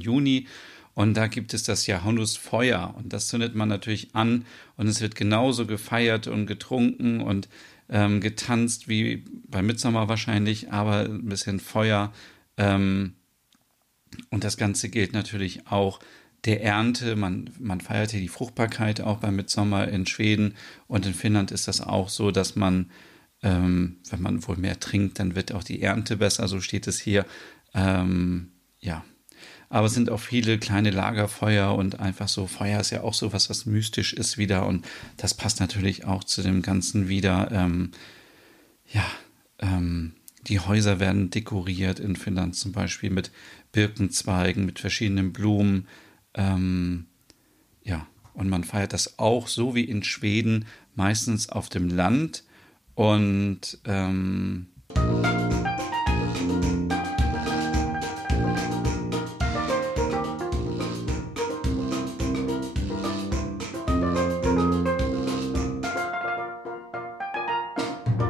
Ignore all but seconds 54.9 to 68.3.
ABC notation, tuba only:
X:1
M:4/4
L:1/8
Q:1/4=108
K:Eb
V:1 name="Tuba" clef=bass
B,,,3 z B,,, F,,3 | E,,4 B,,, B,,,3 | E,,2 E,,2 B,,,3 z | C,,2 C,,2 G,,4 |
F,,2 F,,2 C,,4 | z8 |]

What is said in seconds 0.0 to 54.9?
Juni. Und da gibt es das Johannusfeuer. Und das zündet man natürlich an. Und es wird genauso gefeiert und getrunken und ähm, getanzt wie bei Mitsommer wahrscheinlich, aber ein bisschen Feuer ähm, und das Ganze gilt natürlich auch der Ernte. Man, man feierte die Fruchtbarkeit auch beim Mitsommer in Schweden und in Finnland ist das auch so, dass man, ähm, wenn man wohl mehr trinkt, dann wird auch die Ernte besser. So steht es hier. Ähm, ja. Aber es sind auch viele kleine Lagerfeuer und einfach so, Feuer ist ja auch so was, was mystisch ist wieder und das passt natürlich auch zu dem Ganzen wieder. Ähm, ja, ähm, die Häuser werden dekoriert in Finnland zum Beispiel mit Birkenzweigen, mit verschiedenen Blumen. Ähm, ja, und man feiert das auch so wie in Schweden, meistens auf dem Land. Und ähm,